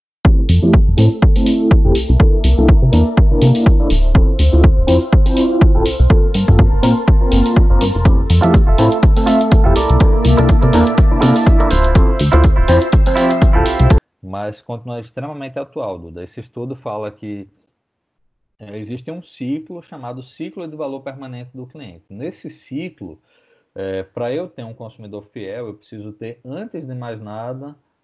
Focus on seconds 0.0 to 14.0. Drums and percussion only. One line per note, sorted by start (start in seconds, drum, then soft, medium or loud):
0.25 kick loud
0.49 open hi-hat loud
0.74 kick loud
0.98 open hi-hat medium
1.22 kick loud
1.36 open hi-hat medium
1.46 open hi-hat medium
1.71 kick loud
1.95 open hi-hat loud
2.20 kick loud
2.44 open hi-hat loud
2.69 kick loud
2.93 open hi-hat medium
3.17 kick loud
3.42 open hi-hat loud
3.55 open hi-hat medium
3.66 kick loud
3.90 open hi-hat loud
4.15 kick loud
4.39 open hi-hat loud
4.64 kick loud
4.88 open hi-hat loud
5.13 kick loud
5.26 open hi-hat medium
5.37 open hi-hat loud
5.61 kick loud
5.86 open hi-hat loud
6.10 kick loud
6.34 open hi-hat loud
6.48 kick medium
6.59 kick loud
6.83 open hi-hat loud
7.08 kick loud
7.32 open hi-hat loud
7.46 open hi-hat medium
7.56 kick loud
7.81 open hi-hat loud
8.05 kick loud
8.05 closed hi-hat medium
8.30 open hi-hat loud
8.43 closed hi-hat soft
8.54 kick loud
8.54 closed hi-hat medium
8.78 open hi-hat medium
8.92 closed hi-hat soft
9.03 kick loud
9.03 closed hi-hat medium
9.17 open hi-hat medium
9.27 open hi-hat medium
9.41 closed hi-hat soft
9.52 kick loud
9.52 closed hi-hat medium
9.76 open hi-hat loud
9.89 closed hi-hat soft
10.00 kick loud
10.00 closed hi-hat medium
10.25 open hi-hat medium
10.38 closed hi-hat soft
10.49 kick loud
10.49 closed hi-hat medium
10.62 closed hi-hat soft
10.73 open hi-hat medium
10.87 closed hi-hat soft
10.98 kick loud
10.98 closed hi-hat medium
11.22 open hi-hat loud
11.36 open hi-hat medium
11.47 kick loud
11.47 closed hi-hat medium
11.60 closed hi-hat soft
11.71 open hi-hat medium
11.84 closed hi-hat soft
11.95 kick loud
11.95 closed hi-hat medium
12.19 open hi-hat medium
12.33 closed hi-hat medium
12.44 kick loud
12.44 closed hi-hat medium
12.68 open hi-hat medium
12.82 closed hi-hat medium
12.92 kick loud
12.92 closed hi-hat medium
13.06 open hi-hat medium
13.17 open hi-hat medium
13.31 closed hi-hat medium
13.42 kick loud
13.42 closed hi-hat medium
13.66 open hi-hat loud
13.80 closed hi-hat soft
13.90 kick loud
13.90 closed hi-hat medium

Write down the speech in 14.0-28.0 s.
mas continua extremamente atual, Duda. Esse estudo fala que é, existe um ciclo chamado ciclo de valor permanente do cliente. Nesse ciclo, é, para eu ter um consumidor fiel, eu preciso ter, antes de mais nada,